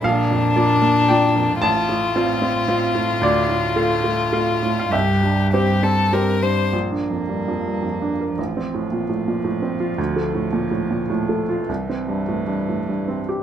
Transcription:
X:1
M:3/4
L:1/16
Q:1/4=110
K:F
V:1 name="Violin"
D12 | F12- | F12 | G4 G2 A2 B2 c2 |
z12 | z12 | z12 | z12 |]
V:2 name="Upright piano"
f8 g4 | a8 z4 | d8- d3 f | e8 z4 |
z12 | z12 | z12 | z12 |]
V:3 name="Upright piano"
B,,,2 F,,2 [B,Fd]2 B,2 [B,Fd]2 F,,2 | A,,,2 A,,2 [CFf]2 C2 [CFf]2 A,,2 | D,,2 A,,2 [A,Ff]2 A,2 [A,Ff]2 A,,2 | C,,2 G,,2 [CGc]2 C2 [CGc]2 G,,2 |
(3B,,,2 D2 F,,2 (3G,,2 F,,2 G,,2 (3F,,2 D2 B2 | (3A,,,2 C2 A,,2 (3B,,2 A,,2 B,,2 (3A,,2 C2 F2 | (3D,,2 A,2 A,,2 (3B,,2 A,,2 B,,2 (3A,,2 A,2 F2 | (3C,,2 C2 G,,2 (3A,,2 G,,2 A,,2 (3G,,2 C2 G2 |]
V:4 name="Cello" clef=bass
B,,12 | A,,12- | A,,12 | G,,8- G,,2 z2 |
B,12 | F,12- | F,12 | E,8- E,2 z2 |]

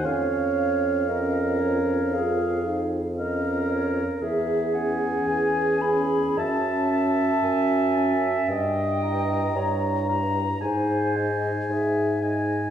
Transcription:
X:1
M:4/4
L:1/8
Q:1/4=57
K:Db
V:1 name="Oboe"
f4- f z f2 | [K:C#m] z g2 g a a2 a | z _b2 b g g2 g |]
V:2 name="Flute"
f2 e d f2 e d | [K:C#m] e f g b a2 g2 | =g2 _b b ^g d e d |]
V:3 name="Clarinet"
d2 B2 A z B2 | [K:C#m] G4 e4 | d2 _d z ^B2 G z |]
V:4 name="French horn"
D2 D2 F E D2 | [K:C#m] z C2 C C C2 C | z E2 E D D2 D |]
V:5 name="Bassoon" clef=bass
F,,8 | [K:C#m] E,,2 E,,2 F,,2 F,,2 | =G,,2 G,,2 ^G,,2 G,,2 |]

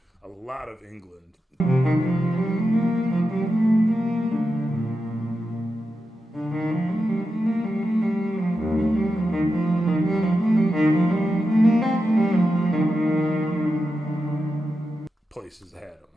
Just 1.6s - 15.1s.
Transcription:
X:1
M:3/4
L:1/16
Q:1/4=81
K:Bb
V:1 name="Cello" clef=bass
C, E, F,2 G, A, B,2 F, G, A,2 | B,2 D,2 B,,4 z4 | [K:Gm] D, E, F, A, G, A, B, G, A, G,2 F, | E,, A, G, F, E, F,2 E, G, F, A, G, |
E, F, G,2 A, B, C A, G, F,2 E, | E,4 D,6 z2 |]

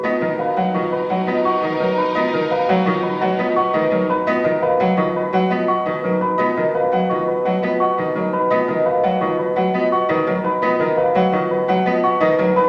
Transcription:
X:1
M:6/4
L:1/8
Q:1/4=170
K:Blyd
V:1 name="Celesta"
z2 e z c' z2 d c' z2 b | z2 e z c' z2 d c' z2 b | z d e z c' z2 d c' z2 b | z d e z c' z2 d c' z2 b |
z d e z c' z2 d c' z2 b | z d e z c' z2 d c' z2 b |]
V:2 name="Grand piano"
d A B f d B f d f d A B | d A B f d B f d f d A B | d A B f d B f d f d A B | d A B f d B f d f d A B |
d A B f d B f d f d A B | d A B f d B f d f d A B |]
V:3 name="Violin section"
[DA]12- | [DA]8- [DA]3 z | z12 | z12 |
z12 | z12 |]
V:4 name="Vibraphone"
E A z2 E z2 E z B D z | E A z F E z F E z B D z | E A z F E z F E z B D z | E A z F E z F E z B D z |
E A z F E z F E z B D z | E A z F E z F E z B D z |]
V:5 name="Cello" clef=bass
B, D, z F, D, z F, B, z D, F, z | B, D, z F, D, z F, B, z D, F, z | B, D, z F, D, z F, B, z D, F, z | B, D, z F, D, z F, B, z D, F, z |
B, D, z F, D, z F, B, z D, F, z | B, D, z F, D, z F, B, z D, F, z |]
V:6 name="Bassoon" clef=bass
B,,12- | B,,12- | B,,12- | B,,12- |
B,,12- | B,,12 |]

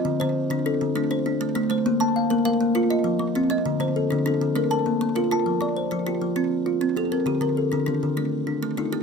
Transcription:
X:1
M:12/8
L:1/8
Q:3/8=133
K:Fmix
V:1 name="Kalimba"
[Fe] c3 A2 D c3 D c- | c a f2 f2 F e3 z e- | e c A2 A2 B a3 B a- | a d c2 G3 z3 G B- |
B B A2 E,3 z3 E G |]
V:2 name="Kalimba" clef=bass
D,2 z D,2 D,2 z D2 A,2 | B,2 z B,2 B, z2 F,2 C2 | D,2 z D,2 D, z2 B,2 F2 | F,2 z F,2 F,2 z F2 C2 |
D,2 z D,2 D,2 z D2 A,2 |]
V:3 name="Kalimba"
F z2 D3 D D3 D2- | D z2 B3 B F3 F2- | F z2 D3 D B3 B2- | B z2 F3 F3 z A2 |
G2 z D3 D3 z F2 |]
V:4 name="Kalimba"
C D,2 z D2 A,2 z A,2 A,- | A, B,2 z B2 F z2 F,2 C- | C D,2 z D2 A, z2 B,2 F- | F F,2 z F2 C2 z C2 C- |
C D,2 z D2 A,2 z A,2 A, |]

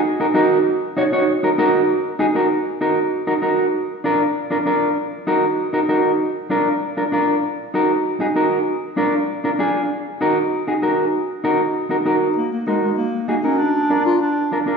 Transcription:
X:1
M:4/4
L:1/8
Q:1/4=195
K:Ebm
V:1 name="Clean electric guitar"
z [EGB] [EGB] z3 [EGd] [EGd] | z [EGB] [EGB] z3 [EGA] [EGB] | z2 [EGB] z2 [EGB] [EGB] z | z2 [=DFB] z2 [DFB] [DFB] z |
z2 [EGB] z2 [EGB] [EGB] z | z2 [=DFB] z2 [DFB] [DFB] z | z2 [EGB] z2 [EGA] [EGB] z | z2 [=DFB] z2 [DFB] [DFA] z |
z2 [EGB] z2 [EGA] [EGB] z | z2 [EGB] z2 [EGB] [EGB] z | z2 [EGB] z3 [EGA] [EGB] | z2 [=DFB] z3 [DFB] [DFB] |]
V:2 name="Clarinet"
z8 | z8 | z8 | z8 |
z8 | z8 | z8 | z8 |
z8 | z8 | B, B, A, A, B,2 B, D | =D3 F D3 z |]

